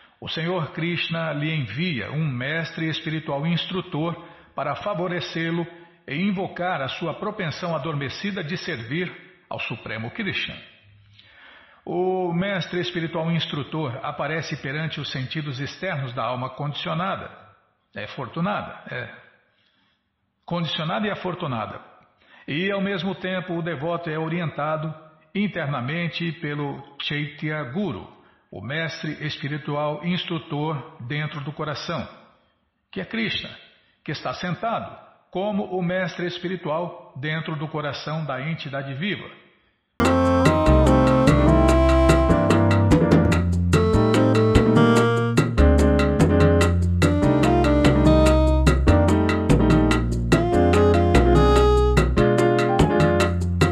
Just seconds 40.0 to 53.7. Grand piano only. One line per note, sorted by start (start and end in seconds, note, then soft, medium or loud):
40.66 40.80 G3 medium
40.66 40.81 A3 medium
40.66 40.81 D#4 medium
40.86 41.22 G3 medium
40.86 41.22 A3 medium
40.86 41.23 D#4 medium
41.37 41.45 G3 medium
41.37 41.45 A3 medium
41.37 41.45 D#4 medium
41.47 41.68 G3 medium
41.47 41.68 A3 medium
41.47 41.68 D#4 medium
42.29 42.43 E3 medium
42.29 42.44 A#3 medium
42.29 42.44 D4 loud
42.49 42.86 E3 medium
42.49 42.86 A#3 medium
42.49 42.86 D4 medium
43.00 43.08 E3 medium
43.00 43.08 A#3 medium
43.00 43.09 D4 medium
43.11 43.32 E3 medium
43.11 43.32 A#3 medium
43.11 43.32 D4 medium
43.93 44.08 G3 medium
43.93 44.08 A3 medium
43.93 44.08 D#4 medium
44.14 44.50 G3 medium
44.14 44.50 A3 medium
44.14 44.50 D#4 medium
44.65 44.72 G3 medium
44.65 44.73 A3 medium
44.65 44.73 D#4 medium
44.75 44.96 G3 medium
44.75 44.96 A3 medium
44.75 44.97 D#4 medium
45.57 45.72 G#3 medium
45.57 45.72 C4 medium
45.57 45.73 D4 loud
45.78 46.14 G#3 medium
45.78 46.15 C4 medium
45.78 46.15 D4 loud
46.29 46.37 G#3 medium
46.29 46.37 C4 medium
46.29 46.37 D4 loud
46.40 46.61 G#3 medium
46.40 46.61 C4 medium
46.40 46.61 D4 loud
47.22 47.37 G3 medium
47.22 47.37 A3 medium
47.22 47.37 D#4 medium
47.42 47.79 G3 medium
47.42 47.79 A3 medium
47.42 47.79 D#4 medium
47.94 48.02 G3 medium
47.94 48.02 A3 medium
47.94 48.03 D#4 medium
48.05 48.26 G3 medium
48.05 48.26 A3 medium
48.05 48.26 D#4 medium
48.87 49.02 D#3 medium
48.87 49.02 A#3 medium
48.87 49.02 D4 loud
49.07 49.44 G3 medium
49.07 49.44 A3 medium
49.07 49.44 D#4 loud
49.59 49.67 G3 medium
49.59 49.67 A3 medium
49.59 49.67 D#4 medium
49.69 49.90 G3 medium
49.69 49.91 A3 medium
49.69 49.91 D#4 loud
50.52 50.67 G#3 medium
50.52 50.67 C4 medium
50.52 50.67 D4 medium
50.73 51.09 G#3 medium
50.73 51.09 C4 medium
50.73 51.10 D4 medium
51.25 51.32 G#3 medium
51.25 51.32 C4 medium
51.25 51.33 F4 medium
51.35 51.55 G#3 medium
51.35 51.56 C4 medium
51.35 51.56 D4 medium
52.17 52.31 G#3 loud
52.17 52.32 D4 medium
52.17 52.32 F4 loud
52.17 52.36 D5 medium
52.38 52.74 G#3 medium
52.38 52.74 D4 medium
52.38 52.74 F4 loud
52.38 52.67 F5 medium
52.69 52.78 G5 medium
52.79 53.18 G#5 medium
52.89 52.97 G#3 medium
52.89 52.97 D4 medium
52.89 52.97 F4 medium
52.99 53.20 G#3 medium
52.99 53.20 D4 medium
52.99 53.21 F4 loud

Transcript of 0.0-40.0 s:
o Senhor Krishna lhe envia um mestre espiritual instrutor para favorecê-lo e invocar a sua propensão adormecida de servir ao Supremo Krishna. O mestre espiritual instrutor aparece perante os sentidos externos da alma condicionada. É fortunada, é. Condicionada e afortunada. E ao mesmo tempo o devoto é orientado internamente pelo Chaitya Guru, o mestre espiritual instrutor dentro do coração, que é Krishna, que está sentado como o mestre espiritual dentro do coração da entidade viva.